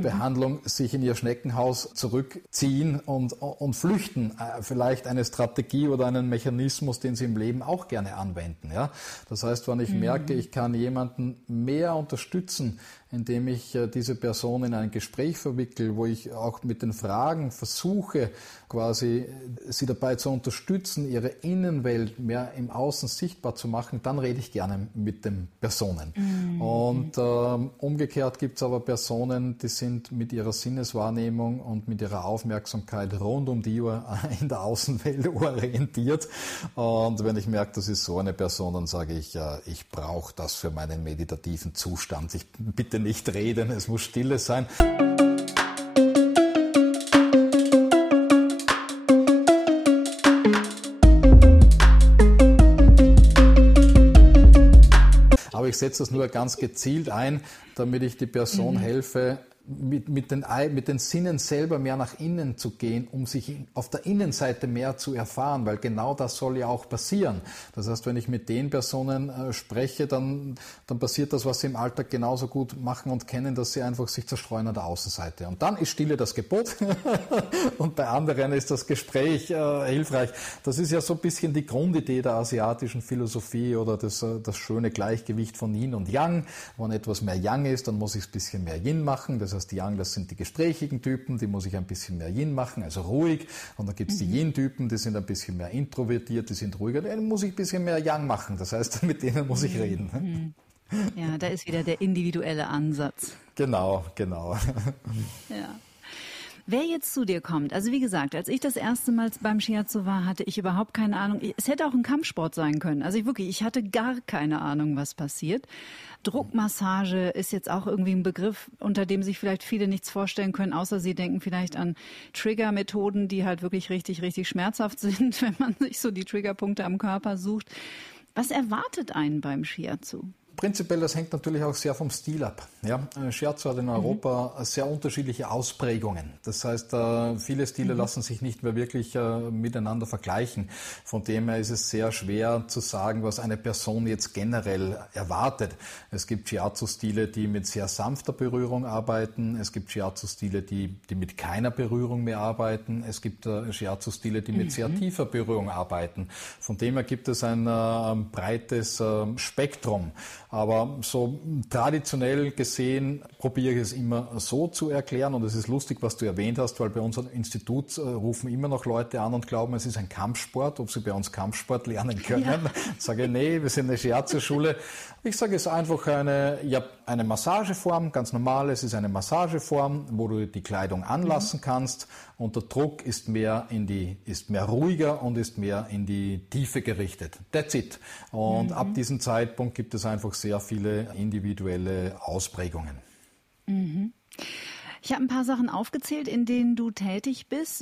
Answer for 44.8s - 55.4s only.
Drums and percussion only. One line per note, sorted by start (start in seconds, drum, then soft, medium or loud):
45.18 closed hi-hat medium
45.38 closed hi-hat soft
45.48 closed hi-hat medium
45.58 clap loud
45.58 closed hi-hat medium
45.77 closed hi-hat medium
45.97 closed hi-hat medium
46.16 closed hi-hat medium
46.36 closed hi-hat medium
46.74 closed hi-hat medium
46.94 closed hi-hat medium
47.00 closed hi-hat medium
47.07 closed hi-hat medium
47.14 clap loud
47.14 closed hi-hat medium
47.52 closed hi-hat medium
47.59 closed hi-hat medium
47.65 closed hi-hat soft
47.72 closed hi-hat medium
47.91 closed hi-hat medium
48.30 closed hi-hat medium
48.50 closed hi-hat soft
48.59 closed hi-hat medium
48.69 clap loud
48.69 closed hi-hat medium
48.89 closed hi-hat medium
49.09 closed hi-hat medium
49.28 closed hi-hat medium
49.47 closed hi-hat medium
49.86 closed hi-hat medium
50.06 closed hi-hat medium
50.12 closed hi-hat medium
50.19 closed hi-hat soft
50.25 clap loud
50.25 closed hi-hat medium
50.54 clap medium
50.64 closed hi-hat medium
50.71 closed hi-hat medium
50.77 closed hi-hat soft
50.84 closed hi-hat medium
51.03 kick loud
51.03 closed hi-hat medium
51.32 kick loud
51.42 closed hi-hat medium
51.62 kick medium
51.62 closed hi-hat soft
51.71 closed hi-hat medium
51.81 clap loud
51.81 closed hi-hat medium
52.01 closed hi-hat medium
52.20 closed hi-hat medium
52.40 closed hi-hat medium
52.59 kick loud
52.59 closed hi-hat medium
52.88 kick medium
52.97 closed hi-hat medium
53.17 kick loud
53.17 closed hi-hat medium
53.24 closed hi-hat medium
53.30 closed hi-hat medium
53.37 clap loud
53.37 closed hi-hat medium
53.76 closed hi-hat medium
53.82 closed hi-hat medium
53.89 closed hi-hat soft
53.95 kick medium
53.95 closed hi-hat medium
54.15 kick loud
54.15 closed hi-hat medium
54.44 kick loud
54.53 closed hi-hat medium
54.73 kick medium
54.73 closed hi-hat soft
54.83 closed hi-hat medium
54.93 clap loud
54.93 closed hi-hat medium
55.12 closed hi-hat medium
55.32 closed hi-hat medium